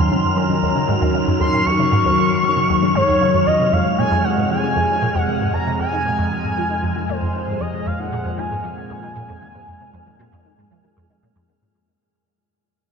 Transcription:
Already playing: F#2 D#3 F#3 C6 F6
0.11 C#3
0.24 F#2
0.37 D#3 A#5
0.49 C#3
0.62 D#2
0.75 C#3
0.88 G#2
1.01 D#2
1.14 C#3
1.27 F#2
1.40 D#2 C6
1.53 A#2
1.66 D#2 C#6
1.79 C#3
1.92 G#2
2.05 D#2
2.17 C#3
2.30 F#2
2.43 D#3
2.56 C#3
2.69 D#2
2.82 C#3
2.95 G#2 C#5
3.08 D#2
3.21 C#3
3.34 F#2
3.46 F2 C3 G#3 D#5
3.60 C3
3.72 F2 F5
3.85 D#3
3.98 A#2 G#5
4.11 F2
4.24 D#3 F#5
4.37 G#2
4.50 F3 G#5
4.63 D#3
4.76 F2
4.89 D#3
5.02 A#2
5.15 F2
5.20 F#5
5.28 D#3
5.41 G#2
5.53 F2 A#5
5.66 C3
5.79 F2 G#5
5.92 D#3
6.05 A#2
6.18 F2
6.31 D#3
6.44 G#2
6.57 F3
6.70 D#3
6.83 F2
6.96 D#3
7.09 A#2 C5
7.22 F2
7.34 D#3
7.47 G#2
7.60 F2 A#2 D#5
7.73 C3
7.86 F2 F5
7.99 D#3 F#5
8.12 A#2
8.25 F2
8.38 D#3 G#5
8.51 G#2
8.64 F3
8.77 D#3
8.90 F2
9.03 D#3
9.16 A#2
9.29 F2
9.42 D#3
9.55 G#2
9.67 F2
9.80 C3
9.93 F2
10.06 D#3
10.19 A#2
10.32 F2
10.45 D#3
10.58 G#2
10.71 F3
10.84 D#3
10.97 F2
11.10 D#3
11.23 A#2
11.36 F2
11.49 D#3
11.61 G#2

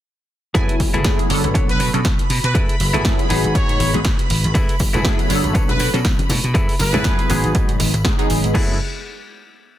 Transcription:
0.54 F#2 F#3 A3 B3 E4 G#4 A4 B4 G#5 B5, kick, closed hi-hat
0.69 closed hi-hat
0.80 F#1, kick, open hi-hat
0.94 F#1 F#3 A3 B3 E4 G#4 A4 B4, closed hi-hat
1.04 F#2 F#3 A3 B3 E4 G#4, kick, snare, closed hi-hat
1.19 closed hi-hat
1.29 F#1 F#3 B3 D4 A4 C#5, open hi-hat
1.44 F#1, muted clean electric guitar stroke, closed hi-hat
1.54 B1 D4 A4 B4 C#5, kick, closed hi-hat
1.69 B4, closed hi-hat
1.79 B2, muted clean electric guitar stroke, open hi-hat
1.93 B2 F#3 B3 C#4 D4 A4, muted clean electric guitar stroke, closed hi-hat
2.05 B1, kick, snare, closed hi-hat
2.19 closed hi-hat
2.30 B2, open hi-hat
2.44 B2 B4, closed hi-hat
2.54 F#2 E4 G#4 A4 B4, kick, closed hi-hat
2.69 closed hi-hat
2.80 F#1, open hi-hat
2.93 F#1 F#3 A3 B3 E4 G#4 A4 B4, closed hi-hat
3.05 F#2 F#3 A3 B3 E4 G#4, kick, snare, closed hi-hat
3.19 closed hi-hat
3.29 G#1 F#3 G#3 B3 D#4 F#4 G#4 B4, open hi-hat
3.44 G#1, closed hi-hat
3.55 G#2 C#5, kick, closed hi-hat
3.69 closed hi-hat
3.80 G#1, muted clean electric guitar stroke, open hi-hat
3.94 G#1 F#3 G#3 B3 D#4 G#4, muted clean electric guitar stroke, closed hi-hat
4.05 G#2, kick, snare, closed hi-hat
4.19 closed hi-hat
4.30 G#1, open hi-hat
4.44 G#1, closed hi-hat
4.54 F#2 E4 G#4 A4 B4, kick, closed hi-hat, tambourine
4.69 closed hi-hat, tambourine
4.79 F#1, kick, open hi-hat, tambourine
4.93 F#1 F#3 A3 B3 E4 G#4 A4 B4, closed hi-hat, tambourine, low conga
5.04 F#2 F#3 A3 B3 E4 G#4, kick, snare, closed hi-hat, tambourine
5.19 closed hi-hat, tambourine
5.29 F#1 F#3 B3 D4 A4 C#5, open hi-hat, tambourine
5.44 F#1, muted clean electric guitar stroke, closed hi-hat, tambourine
5.55 B1 D4 A4 B4 C#5, kick, closed hi-hat, tambourine
5.69 B4, closed hi-hat, tambourine, high conga, low conga
5.79 B2, muted clean electric guitar stroke, open hi-hat, tambourine
5.93 B2 F#3 B3 C#4 D4 A4, muted clean electric guitar stroke, closed hi-hat, tambourine
6.05 B1, kick, snare, closed hi-hat, tambourine
6.19 closed hi-hat, tambourine, high conga
6.29 B2, open hi-hat, tambourine, low conga
6.43 B2, closed hi-hat, tambourine
6.54 F#2 E4 G#4 A4 B4, kick, closed hi-hat, tambourine
6.69 open hi-hat, tambourine
6.79 F#1 B4, snare, open hi-hat, tambourine
6.94 F#1 F#3 A3 B3 E4 G#4 A4 B4, closed hi-hat, tambourine, low conga
7.04 F#2 F#3 A3 B3 E4 G#4, kick, snare, closed hi-hat, tambourine
7.19 closed hi-hat, tambourine
7.29 G#1 F#3 G#3 B3 D#4 F#4 G#4 B4, open hi-hat, tambourine, high conga
7.44 G#1, closed hi-hat, tambourine
7.55 G#2, kick, closed hi-hat, tambourine
7.69 closed hi-hat, tambourine
7.80 G#1, muted clean electric guitar stroke, open hi-hat, tambourine
7.94 G#1, muted clean electric guitar stroke, closed hi-hat, tambourine
8.05 G#2 F#3 G#3 B3 D#4 G#4, kick, snare, closed hi-hat, tambourine
8.18 F#3 G#3 B3 D#4 G#4, closed hi-hat, tambourine
8.30 G#1, open hi-hat, tambourine
8.44 G#1, closed hi-hat, tambourine
8.54 F#2 F#3 A3 B3 E4 G#4 A4 B4, kick, crash

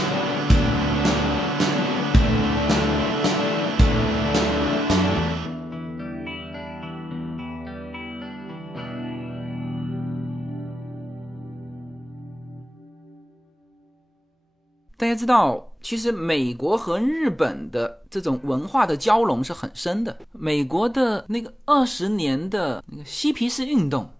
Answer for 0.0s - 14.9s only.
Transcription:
Already playing: D3 F#3 D4 B4 F#5
0.08 F#3 B3 D4
0.22 D3 F#3 B3 D4
0.36 F#3 B3 D4, muted overdriven electric guitar stroke
0.49 D2 D3 F#3 B3 D4, kick, closed hi-hat
0.64 F#3 B3 D4
0.77 D3 F#3 B3 D4
0.90 F#3 B3 D4
1.04 D3 F#3 B3 D4, snare, closed hi-hat
1.31 D3 F#3 B3 D4
1.45 F#3 B3 D4, muted overdriven electric guitar stroke
1.59 D3 F#3 B3 D4, snare, closed hi-hat
1.74 F#3 B3 D4
1.86 D3 F#3 B3 D4
2.00 F#3 B3 D4, muted overdriven electric guitar stroke
2.14 D2 D3 E3 A3 D4 A4 E5, kick, closed hi-hat
2.28 E3 A3 D4
2.41 D3 E3 A3 D4
2.56 E3 A3 D4
2.69 D3 E3 A3 D4, snare, closed hi-hat
2.96 D3 E3 A3 D4
3.10 E3 A3 D4, muted overdriven electric guitar stroke
3.23 D3 E3 A3 D4, snare, closed hi-hat
3.37 E3 A3 D4
3.52 D3 E3 A3 D4
3.64 E3 A3 D4, muted overdriven electric guitar stroke
3.79 D2 D3 E3 A3 D4, kick, closed hi-hat
3.93 E3 A3 D4
4.06 D3 E3 A3 D4
4.20 E3 A3 D4
4.34 D3 E3 A3 D4, snare, closed hi-hat
4.61 D3 E3 A3 D4
4.75 E3 A3 D4, muted overdriven electric guitar stroke
4.89 F#2 D3 E3 A3 D4, snare, closed hi-hat
5.02 E3 A3 D4
5.16 E2 D3 E3 A3 D4
5.30 E3 A3 D4, muted overdriven electric guitar stroke
5.45 E2 D3 G4
5.72 E3
5.99 G3
6.27 E4
6.54 D4
6.83 E3
7.11 E2
7.39 E3
7.67 G3
7.94 E4
8.22 D4
8.49 E3
8.75 E2 B2 E3 G3 D4 E4 G4

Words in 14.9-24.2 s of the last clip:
大家知道，其实美国和日本的这种文化的交融是很深的。美国的那个二十年的那个嬉皮士运动。